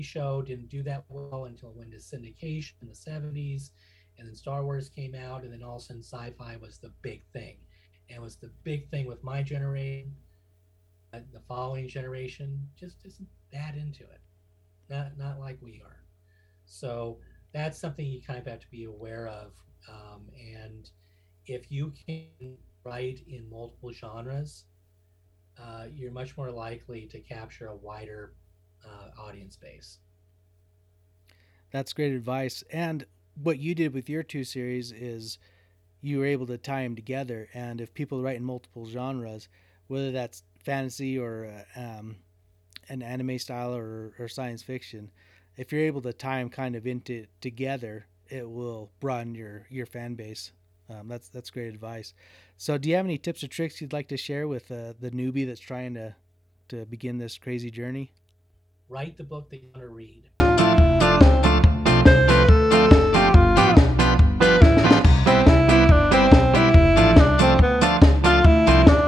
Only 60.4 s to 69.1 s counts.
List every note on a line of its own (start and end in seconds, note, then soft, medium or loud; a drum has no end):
60.40 60.72 A1 medium
60.40 60.59 F4 medium
60.57 60.74 F3 medium
60.57 60.75 A3 medium
60.57 60.73 D4 medium
60.57 60.75 D4 medium
60.57 61.02 E4 medium
60.57 60.73 F4 medium
60.57 60.75 F4 loud
60.57 60.73 A4 loud
60.57 closed hi-hat loud
60.78 61.15 F1 medium
60.78 kick loud
61.00 61.17 F3 medium
61.00 61.17 A3 medium
61.00 61.23 D4 medium
61.00 61.16 D4 medium
61.00 61.17 D4 medium
61.00 61.16 F4 medium
61.00 61.18 F4 medium
61.00 61.16 A4 loud
61.00 closed hi-hat loud
61.21 61.57 C#2 medium
61.21 61.44 C4 medium
61.21 kick loud
61.21 snare loud
61.43 61.59 F3 medium
61.43 61.60 A3 medium
61.43 61.58 D4 loud
61.43 61.60 D4 medium
61.43 61.58 F4 medium
61.43 61.60 F4 medium
61.43 61.58 A4 loud
61.43 closed hi-hat medium
61.64 61.83 D2 loud
61.64 kick loud
61.86 62.03 B1 medium
61.86 62.01 F3 medium
61.86 62.02 A3 loud
61.86 62.02 C4 loud
61.86 62.01 D4 medium
61.86 62.01 F4 medium
61.86 62.02 F4 loud
61.86 62.01 C5 loud
61.86 closed hi-hat medium
62.05 62.43 C2 loud
62.05 62.31 C5 loud
62.05 kick loud
62.05 snare loud
62.28 62.44 F3 medium
62.28 62.45 A3 loud
62.28 62.45 C4 medium
62.28 62.43 D4 medium
62.28 62.43 F4 medium
62.28 62.45 F4 loud
62.28 62.50 B4 loud
62.28 62.43 C5 loud
62.28 closed hi-hat loud
62.49 62.85 D2 loud
62.49 63.16 A4 loud
62.49 muted clean electric guitar stroke soft
62.49 kick loud
62.71 62.87 F3 medium
62.71 62.88 A3 medium
62.71 62.88 C4 medium
62.71 62.86 D4 medium
62.71 62.86 F4 medium
62.71 62.88 F4 medium
62.71 62.86 C5 loud
62.71 closed hi-hat loud
62.91 63.28 F#1 loud
62.91 kick loud
62.91 snare loud
63.13 63.30 F3 medium
63.13 63.30 A3 loud
63.13 63.30 C4 medium
63.13 63.28 D4 medium
63.13 63.28 F4 medium
63.13 63.31 F4 loud
63.13 63.36 G4 medium
63.13 63.29 C5 loud
63.13 closed hi-hat medium
63.34 63.53 G1 loud
63.34 63.57 F4 medium
63.34 kick loud
63.56 63.77 A1 medium
63.56 63.72 F3 medium
63.56 63.73 B3 medium
63.56 63.73 D4 medium
63.56 63.71 F4 loud
63.56 63.73 F4 loud
63.56 63.71 G4 medium
63.56 63.76 G4 medium
63.56 63.71 B4 loud
63.56 closed hi-hat loud
63.77 64.13 B1 loud
63.77 kick loud
63.77 snare loud
63.99 64.14 F3 medium
63.99 64.15 B3 loud
63.99 64.15 D4 loud
63.99 64.14 F4 medium
63.99 64.15 F4 medium
63.99 64.14 G4 medium
63.99 64.14 B4 loud
63.99 closed hi-hat loud
64.19 64.55 G1 loud
64.19 kick loud
64.40 64.57 F3 medium
64.40 64.57 B3 medium
64.40 64.57 D4 medium
64.40 64.56 F4 loud
64.40 64.57 F4 medium
64.40 64.56 G4 medium
64.40 64.63 B4 loud
64.40 64.57 B4 loud
64.40 closed hi-hat loud
64.62 64.98 A1 loud
64.62 64.84 E4 medium
64.62 kick loud
64.62 snare medium
64.77 snare medium
64.84 65.00 F3 medium
64.84 65.00 B3 medium
64.84 65.00 D4 loud
64.84 64.99 F4 loud
64.84 65.01 F4 loud
64.84 64.99 G4 medium
64.84 64.99 B4 loud
64.91 snare loud
65.04 65.24 C2 loud
65.04 kick loud
65.04 crash loud
65.26 65.44 B1 medium
65.26 65.42 G3 medium
65.26 65.42 B3 medium
65.26 65.41 C4 medium
65.26 65.50 C4 medium
65.26 65.41 E4 medium
65.26 65.42 E4 medium
65.26 65.43 G4 loud
65.26 65.42 B4 loud
65.26 closed hi-hat medium
65.46 65.91 C2 medium
65.46 65.70 E4 loud
65.46 kick loud
65.46 snare loud
65.68 65.84 G3 medium
65.68 65.85 B3 medium
65.68 65.84 C4 medium
65.68 65.85 E4 medium
65.68 65.84 E4 medium
65.68 65.93 E4 loud
65.68 65.85 G4 medium
65.68 65.84 B4 loud
65.68 closed hi-hat loud
65.89 66.25 G1 medium
65.89 66.13 D4 loud
65.89 kick loud
66.11 66.27 G3 medium
66.11 66.27 B3 medium
66.11 66.26 C4 medium
66.11 66.58 C4 loud
66.11 66.27 E4 medium
66.11 66.28 E4 medium
66.11 66.28 G4 medium
66.11 66.27 B4 loud
66.11 closed hi-hat loud
66.32 66.68 B1 medium
66.32 kick loud
66.32 snare loud
66.54 66.69 G3 medium
66.54 66.70 B3 medium
66.54 66.69 C4 medium
66.54 66.69 E4 medium
66.54 66.70 E4 medium
66.54 67.21 E4 loud
66.54 66.70 G4 medium
66.54 66.69 B4 loud
66.54 closed hi-hat medium
66.74 66.97 F1 loud
66.74 kick loud
66.96 67.14 A1 medium
66.96 67.13 F3 medium
66.96 67.13 A3 medium
66.96 67.11 D4 medium
66.96 67.13 D4 medium
66.96 67.11 F4 medium
66.96 67.13 F4 medium
66.96 67.12 A4 loud
66.96 closed hi-hat medium
67.16 67.53 C2 medium
67.16 67.41 D4 medium
67.16 kick loud
67.16 snare loud
67.38 67.55 F3 medium
67.38 67.55 A3 medium
67.38 67.59 C4 medium
67.38 67.53 D4 loud
67.38 67.56 D4 medium
67.38 67.54 F4 medium
67.38 67.56 F4 medium
67.38 67.54 A4 loud
67.38 closed hi-hat loud
67.59 67.95 D2 medium
67.59 67.82 B3 medium
67.59 kick loud
67.81 67.97 F3 medium
67.81 67.98 A3 medium
67.81 67.96 D4 medium
67.81 67.98 D4 loud
67.81 67.97 F4 medium
67.81 67.98 F4 loud
67.81 67.97 A4 loud
67.81 closed hi-hat loud
68.02 68.38 C#2 loud
68.02 kick loud
68.02 snare loud
68.24 68.40 F3 medium
68.24 68.40 A3 medium
68.24 68.39 D4 loud
68.24 68.40 D4 loud
68.24 68.39 F4 medium
68.24 68.41 F4 loud
68.24 68.48 F4 loud
68.24 68.40 A4 loud
68.24 closed hi-hat medium
68.44 68.64 D2 loud
68.44 68.90 E4 loud
68.44 kick loud
68.67 68.84 C2 medium
68.67 68.83 F3 loud
68.67 68.83 A3 loud
68.67 68.83 C4 loud
68.67 68.82 D4 loud
68.67 68.82 F4 medium
68.67 68.84 F4 loud
68.67 68.82 C5 loud
68.67 closed hi-hat medium
68.87 69.08 D4 loud
68.87 kick loud
68.87 snare loud